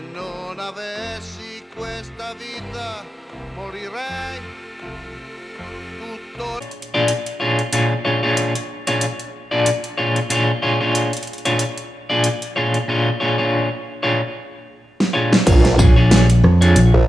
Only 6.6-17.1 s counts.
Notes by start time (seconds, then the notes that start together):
6.62 closed hi-hat
6.71 closed hi-hat
6.82 closed hi-hat
6.94 A#2 D4 F4 G#4 D5
7.08 closed hi-hat
7.26 closed hi-hat
7.40 A#2 D4 F4 G#4 C#5
7.59 closed hi-hat
7.73 A#2 D4 F4 G#4 C#5, closed hi-hat
8.05 A#2 D4 F4 G#4 C#5
8.23 A#2 D4 F4 G#4 C#5
8.37 closed hi-hat
8.55 closed hi-hat
8.87 A#2 D4 F4 G#4 C#5, closed hi-hat
9.01 closed hi-hat
9.20 closed hi-hat
9.51 A#2 D4 F4 G#4 D5
9.66 closed hi-hat
9.84 closed hi-hat
9.98 A#2 D4 F4 G#4 C#5
10.16 closed hi-hat
10.30 A#2 D4 F4 G#4 C#5, closed hi-hat
10.62 A#2 D4 F4 G#4 C#5
10.80 A#2 D4 F4 G#4 C#5
10.95 closed hi-hat
11.13 closed hi-hat
11.17 closed hi-hat
11.23 closed hi-hat
11.27 closed hi-hat
11.33 closed hi-hat
11.38 closed hi-hat
11.45 A#2 D4 F4 G#4 C#5, closed hi-hat
11.59 closed hi-hat
11.78 closed hi-hat
12.10 A#2 D4 F4 G#4 D5
12.24 closed hi-hat
12.42 closed hi-hat
12.56 A#2 D4 F4 G#4 C#5
12.74 closed hi-hat
12.88 A#2 D4 F4 G#4 C#5
13.20 A#2 D4 F4 G#4 C#5
13.38 A#2 D4 F4 G#4 C#5
14.03 A#2 D4 F4 G#4 C#5
15.00 snare
15.13 A#2 D4 F4 G#4 C#5
15.33 snare
15.46 A#1 D4 F4 G#4 C#5, kick, closed hi-hat, crash
15.65 snare, closed hi-hat
15.79 A#1 D4 F4 G#4 C#5, kick, tambourine
15.96 D4 F4 G#4 C#5
16.11 snare, closed hi-hat
16.30 closed hi-hat
16.44 F2, cross-stick
16.61 D4 F4 G#4 C#5, closed hi-hat
16.76 A#1, closed hi-hat
16.94 A#1